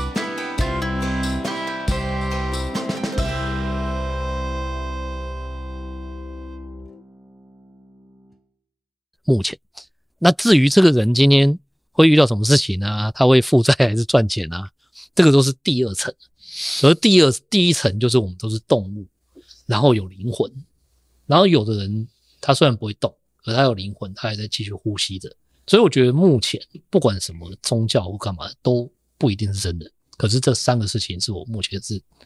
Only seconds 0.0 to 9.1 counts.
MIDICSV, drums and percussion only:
0, 0, Header, 1, 2, 480
1, 0, Start_track
1, 0, Key_signature, 0, "major"
1, 0, Tempo, 431965
1, 652, Time_signature, 3, 2, 24, 8
1, 10149, End_track
2, 0, Start_track
2, 0, Title_t, "Drums"
2, 174, Note_on_c, 9, 38, 83
2, 174, Note_on_c, 9, 51, 65
2, 285, Note_off_c, 9, 38, 0
2, 285, Note_off_c, 9, 51, 0
2, 414, Note_on_c, 9, 51, 64
2, 525, Note_off_c, 9, 51, 0
2, 644, Note_on_c, 9, 54, 104
2, 651, Note_on_c, 9, 36, 121
2, 654, Note_on_c, 9, 51, 63
2, 755, Note_off_c, 9, 54, 0
2, 763, Note_off_c, 9, 36, 0
2, 765, Note_off_c, 9, 51, 0
2, 1132, Note_on_c, 9, 51, 63
2, 1243, Note_off_c, 9, 51, 0
2, 1369, Note_on_c, 9, 54, 102
2, 1480, Note_off_c, 9, 54, 0
2, 1606, Note_on_c, 9, 38, 85
2, 1606, Note_on_c, 9, 51, 69
2, 1717, Note_off_c, 9, 38, 0
2, 1717, Note_off_c, 9, 51, 0
2, 1734, Note_on_c, 9, 54, 30
2, 1846, Note_off_c, 9, 54, 0
2, 2083, Note_on_c, 9, 51, 62
2, 2086, Note_on_c, 9, 54, 109
2, 2088, Note_on_c, 9, 36, 107
2, 2194, Note_off_c, 9, 51, 0
2, 2197, Note_off_c, 9, 54, 0
2, 2199, Note_off_c, 9, 36, 0
2, 2457, Note_on_c, 9, 54, 33
2, 2568, Note_off_c, 9, 54, 0
2, 2568, Note_on_c, 9, 51, 66
2, 2679, Note_off_c, 9, 51, 0
2, 2816, Note_on_c, 9, 54, 105
2, 2927, Note_off_c, 9, 54, 0
2, 3053, Note_on_c, 9, 38, 62
2, 3164, Note_off_c, 9, 38, 0
2, 3212, Note_on_c, 9, 38, 79
2, 3323, Note_off_c, 9, 38, 0
2, 3371, Note_on_c, 9, 38, 102
2, 3482, Note_off_c, 9, 38, 0
2, 3531, Note_on_c, 9, 36, 112
2, 3532, Note_on_c, 9, 54, 98
2, 3538, Note_on_c, 9, 49, 100
2, 3642, Note_off_c, 9, 36, 0
2, 3643, Note_off_c, 9, 54, 0
2, 3649, Note_off_c, 9, 49, 0
2, 10149, End_track
0, 0, End_of_file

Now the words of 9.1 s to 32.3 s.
目前，那至于这个人今天会遇到什么事情啊？他会负债还是赚钱啊？这个都是第二层。而第二、第一层就是我们都是动物，然后有灵魂，然后有的人他虽然不会动，可他有灵魂，他还在继续呼吸着。所以我觉得目前不管什么宗教或干嘛都不一定是真的，可是这三个事情是我目前是